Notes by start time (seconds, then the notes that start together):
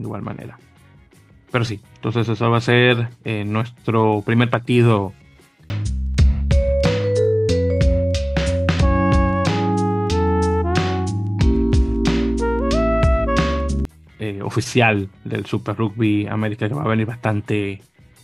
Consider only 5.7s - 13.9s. Already playing: G#2
5.85 C2, shaker
6.18 C#2, kick, closed hi-hat
6.51 C#5, kick, closed hi-hat, shaker
6.83 G#2 B4, snare, closed hi-hat
7.04 B4
7.16 A4, shaker
7.49 F2 B4, closed hi-hat
7.70 C#5
7.81 F2, kick, closed hi-hat, shaker
8.14 C#2, closed hi-hat
8.37 snare
8.46 F2, shaker
8.69 snare
8.78 F#2 F#3 C#4 E4, kick, closed hi-hat
8.82 C#5 G#5
9.12 kick, closed hi-hat, shaker
9.44 G#2 G#4, snare, closed hi-hat
9.77 shaker
10.10 E2 A4, closed hi-hat
10.42 shaker
10.64 F#4
10.75 F#2, snare, closed hi-hat
11.07 G#2, shaker
11.39 A1 A#3 C#4 E4, kick, closed hi-hat
11.43 G4
11.73 kick, closed hi-hat, shaker
12.05 A#1, snare, closed hi-hat
12.38 A#4, shaker
12.61 C#5
12.71 A1 E5, closed hi-hat
13.03 kick, shaker
13.27 C#5
13.36 C#2, snare, closed hi-hat
13.69 C#2, shaker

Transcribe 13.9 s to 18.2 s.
oficial del Super Rugby América que va a venir bastante